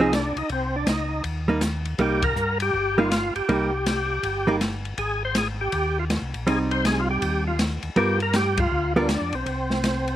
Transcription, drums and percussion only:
0.13 snare, hi-hat pedal, ride
0.37 ride
0.49 kick, ride
0.87 snare, hi-hat pedal, ride
1.24 kick, ride
1.61 snare, hi-hat pedal, ride
1.85 ride
1.99 kick, ride
2.22 kick, ride
2.36 hi-hat pedal
2.60 ride
2.74 kick
3.11 snare, hi-hat pedal, ride
3.36 ride
3.49 kick, ride
3.86 snare, hi-hat pedal, ride
4.23 kick, ride
4.61 snare, hi-hat pedal, ride
4.85 ride
4.98 kick, ride
5.35 snare, hi-hat pedal, ride
5.72 kick, ride
6.10 snare, hi-hat pedal, ride
6.34 ride
6.47 kick, ride
6.71 ride
6.85 snare, hi-hat pedal, ride
7.22 kick, ride
7.59 snare, hi-hat pedal, ride
7.83 ride
7.96 kick, ride
8.20 ride
8.33 snare, hi-hat pedal, ride
8.57 kick, ride
9.09 snare, hi-hat pedal, ride
9.33 ride
9.46 kick, ride
9.70 snare
9.84 snare, hi-hat pedal, ride
10.08 ride

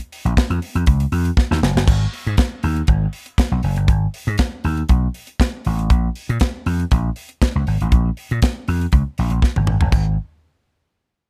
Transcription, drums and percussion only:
0.12 open hi-hat
0.26 closed hi-hat
0.37 kick, snare
0.51 closed hi-hat
0.62 open hi-hat
0.76 closed hi-hat
0.86 kick, closed hi-hat
1.00 closed hi-hat
1.12 open hi-hat
1.25 closed hi-hat
1.37 kick, snare
1.52 snare
1.63 snare
1.77 snare
1.88 kick, crash
2.13 open hi-hat
2.27 closed hi-hat
2.37 kick, snare, closed hi-hat
2.63 open hi-hat
2.76 closed hi-hat
2.87 kick, closed hi-hat
3.13 open hi-hat
3.26 closed hi-hat
3.38 kick, snare, closed hi-hat
3.63 open hi-hat
3.76 closed hi-hat
3.88 kick, closed hi-hat
4.14 open hi-hat
4.28 closed hi-hat
4.38 kick, snare, closed hi-hat
4.64 open hi-hat
4.77 closed hi-hat
4.89 kick, closed hi-hat
5.14 open hi-hat
5.27 closed hi-hat
5.40 kick, snare, closed hi-hat
5.65 open hi-hat
5.79 closed hi-hat
5.90 kick, closed hi-hat
6.15 open hi-hat
6.30 closed hi-hat
6.40 kick, snare, closed hi-hat
6.66 open hi-hat
6.80 closed hi-hat
6.91 kick, closed hi-hat
7.16 open hi-hat
7.29 closed hi-hat
7.42 kick, snare, closed hi-hat
7.67 open hi-hat
7.81 closed hi-hat
7.92 kick, closed hi-hat
8.17 open hi-hat
8.31 closed hi-hat
8.42 kick, snare, closed hi-hat
8.68 open hi-hat
8.81 closed hi-hat
8.92 kick, closed hi-hat
9.18 open hi-hat
9.30 closed hi-hat
9.42 kick, snare
9.56 high tom
9.67 mid tom
9.81 floor tom
9.92 kick, crash

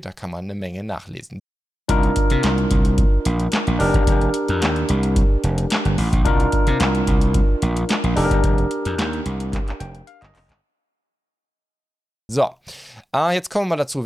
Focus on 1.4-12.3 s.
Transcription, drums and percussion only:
1.89 kick, closed hi-hat
2.03 closed hi-hat
2.16 kick, closed hi-hat
2.30 closed hi-hat
2.43 snare, clap, closed hi-hat
2.58 closed hi-hat
2.71 kick, closed hi-hat
2.85 closed hi-hat
2.98 kick, closed hi-hat
3.25 closed hi-hat
3.40 closed hi-hat
3.52 snare, clap, closed hi-hat
3.67 closed hi-hat
3.80 open hi-hat
3.94 kick, closed hi-hat
4.07 kick, closed hi-hat
4.21 closed hi-hat
4.34 closed hi-hat
4.48 closed hi-hat
4.62 snare, clap, closed hi-hat
4.76 closed hi-hat
4.89 closed hi-hat
5.03 closed hi-hat
5.16 kick, closed hi-hat
5.44 closed hi-hat
5.58 closed hi-hat
5.70 snare, clap, closed hi-hat
5.85 closed hi-hat
5.98 open hi-hat
6.13 kick, closed hi-hat
6.25 kick, closed hi-hat
6.40 closed hi-hat
6.52 kick, closed hi-hat
6.67 closed hi-hat
6.80 snare, clap, closed hi-hat
6.95 closed hi-hat
7.07 kick, closed hi-hat
7.21 closed hi-hat
7.34 kick, closed hi-hat
7.62 closed hi-hat
7.77 closed hi-hat
7.89 snare, clap, closed hi-hat
8.04 closed hi-hat
8.17 open hi-hat
8.31 kick, closed hi-hat
8.44 kick, closed hi-hat
8.58 closed hi-hat
8.71 closed hi-hat
8.85 closed hi-hat
8.99 snare, clap, closed hi-hat
9.13 closed hi-hat
9.26 closed hi-hat
9.40 closed hi-hat
9.53 kick, clap, closed hi-hat
9.68 clap, closed hi-hat
9.80 closed hi-hat
9.95 closed hi-hat
10.07 closed hi-hat
10.22 clap, closed hi-hat
10.35 clap, open hi-hat
10.49 clap, closed hi-hat

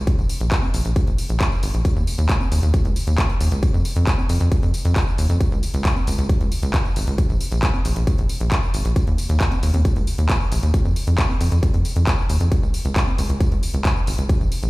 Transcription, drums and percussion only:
0.07 kick, closed hi-hat, tambourine
0.18 tambourine
0.29 open hi-hat, tambourine
0.41 closed hi-hat, tambourine
0.52 kick, clap, closed hi-hat, tambourine
0.63 tambourine, high conga
0.74 open hi-hat, tambourine
0.85 closed hi-hat, tambourine
0.96 kick, closed hi-hat, tambourine
1.07 closed hi-hat, tambourine
1.18 open hi-hat, tambourine
1.30 closed hi-hat, tambourine
1.41 kick, clap, closed hi-hat, tambourine
1.52 tambourine
1.63 open hi-hat, tambourine
1.74 closed hi-hat, tambourine
1.85 kick, closed hi-hat, tambourine
1.96 tambourine
2.07 open hi-hat, tambourine
2.18 closed hi-hat, tambourine
2.29 kick, clap, closed hi-hat, tambourine
2.41 tambourine, high conga
2.52 open hi-hat, tambourine
2.63 closed hi-hat, tambourine
2.74 kick, closed hi-hat, tambourine
2.85 closed hi-hat, tambourine
2.96 open hi-hat, tambourine
3.07 closed hi-hat, tambourine
3.18 kick, clap, closed hi-hat, tambourine
3.29 closed hi-hat, tambourine
3.41 open hi-hat, tambourine
3.52 closed hi-hat, tambourine
3.63 kick, closed hi-hat, tambourine
3.74 tambourine
3.85 open hi-hat, tambourine
3.96 closed hi-hat, tambourine
4.07 kick, clap, closed hi-hat, tambourine
4.18 tambourine, high conga
4.29 open hi-hat, tambourine
4.41 closed hi-hat, tambourine
4.52 kick, closed hi-hat, tambourine
4.63 closed hi-hat, tambourine
4.74 open hi-hat, tambourine
4.85 closed hi-hat, tambourine
4.96 kick, clap, closed hi-hat, tambourine
5.07 tambourine
5.18 open hi-hat, tambourine
5.30 closed hi-hat, tambourine
5.41 kick, closed hi-hat, tambourine
5.52 tambourine
5.63 open hi-hat, tambourine
5.74 closed hi-hat, tambourine
5.85 kick, clap, closed hi-hat, tambourine
5.96 tambourine, high conga
6.07 open hi-hat, tambourine
6.18 closed hi-hat, tambourine
6.29 kick, closed hi-hat, tambourine
6.41 closed hi-hat, tambourine
6.52 open hi-hat, tambourine
6.63 closed hi-hat, tambourine
6.74 kick, clap, closed hi-hat, tambourine
6.85 tambourine
6.96 open hi-hat, tambourine
7.07 closed hi-hat, tambourine
7.18 kick, closed hi-hat, tambourine
7.30 tambourine
7.41 open hi-hat, tambourine
7.52 closed hi-hat, tambourine
7.63 kick, clap, closed hi-hat, tambourine
7.74 tambourine, high conga
7.85 open hi-hat, tambourine
7.96 closed hi-hat, tambourine
8.07 kick, closed hi-hat, tambourine
8.18 closed hi-hat, tambourine
8.29 open hi-hat, tambourine
8.41 closed hi-hat, tambourine
8.52 kick, clap, closed hi-hat, tambourine
8.63 tambourine
8.74 open hi-hat, tambourine
8.85 closed hi-hat, tambourine
8.96 kick, closed hi-hat, tambourine
9.07 closed hi-hat, tambourine
9.18 open hi-hat, tambourine
9.29 closed hi-hat, tambourine
9.41 kick, clap, closed hi-hat, tambourine
9.52 closed hi-hat, tambourine, high conga
9.63 open hi-hat, tambourine
9.74 closed hi-hat, tambourine, high conga
9.85 kick, closed hi-hat, tambourine
9.96 closed hi-hat, tambourine
10.07 open hi-hat, tambourine
10.18 closed hi-hat, tambourine
10.29 kick, clap, closed hi-hat, tambourine
10.41 tambourine
10.52 open hi-hat, tambourine
10.63 closed hi-hat, tambourine
10.74 kick, closed hi-hat, tambourine
10.85 tambourine
10.96 open hi-hat, tambourine
11.07 closed hi-hat, tambourine
11.18 kick, clap, closed hi-hat, tambourine
11.30 tambourine, high conga
11.41 open hi-hat, tambourine
11.52 closed hi-hat, tambourine
11.63 kick, closed hi-hat, tambourine
11.74 closed hi-hat, tambourine
11.85 open hi-hat, tambourine
11.96 closed hi-hat, tambourine
12.07 kick, clap, closed hi-hat, tambourine
12.18 tambourine
12.29 open hi-hat, tambourine
12.41 closed hi-hat, tambourine
12.52 kick, closed hi-hat, tambourine
12.63 tambourine
12.74 open hi-hat, tambourine
12.85 closed hi-hat, tambourine
12.96 kick, clap, closed hi-hat, tambourine
13.07 tambourine, high conga
13.18 open hi-hat, tambourine
13.30 closed hi-hat, tambourine
13.40 kick, closed hi-hat, tambourine
13.52 closed hi-hat, tambourine
13.63 open hi-hat, tambourine
13.74 closed hi-hat, tambourine
13.85 kick, clap, closed hi-hat, tambourine
13.96 tambourine
14.07 open hi-hat, tambourine
14.18 closed hi-hat, tambourine
14.29 kick, closed hi-hat, tambourine
14.41 tambourine
14.52 open hi-hat, tambourine
14.63 closed hi-hat, tambourine

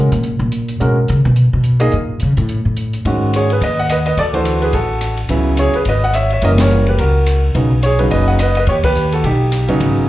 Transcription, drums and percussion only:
0.12 closed hi-hat
0.23 closed hi-hat
0.52 closed hi-hat
0.68 closed hi-hat
0.81 closed hi-hat
1.08 closed hi-hat
1.36 closed hi-hat
1.64 closed hi-hat
1.80 closed hi-hat
1.92 closed hi-hat
2.20 closed hi-hat
2.37 closed hi-hat
2.49 closed hi-hat
2.77 closed hi-hat
2.93 closed hi-hat
3.05 kick, ride
3.33 hi-hat pedal, ride
3.50 ride
3.61 kick, ride
3.89 cross-stick, hi-hat pedal, ride
4.06 ride
4.17 kick, ride
4.34 ride
4.45 hi-hat pedal, ride
4.62 ride
4.73 kick, ride
5.01 cross-stick, hi-hat pedal, ride
5.17 ride
5.29 kick, ride
5.57 hi-hat pedal, ride
5.74 ride
5.85 kick, ride
6.13 cross-stick, hi-hat pedal, ride
6.30 ride
6.42 kick, ride
6.58 snare, ride
6.70 hi-hat pedal
6.87 ride
6.98 kick, ride
7.26 cross-stick, hi-hat pedal, ride
7.55 kick, ride
7.83 hi-hat pedal, ride
7.99 ride
8.11 kick, ride
8.39 cross-stick, hi-hat pedal, ride
8.55 ride
8.67 kick, ride
8.84 kick, ride
8.95 hi-hat pedal
9.12 ride
9.24 kick, ride
9.52 cross-stick, hi-hat pedal, ride
9.68 ride
9.80 kick, ride

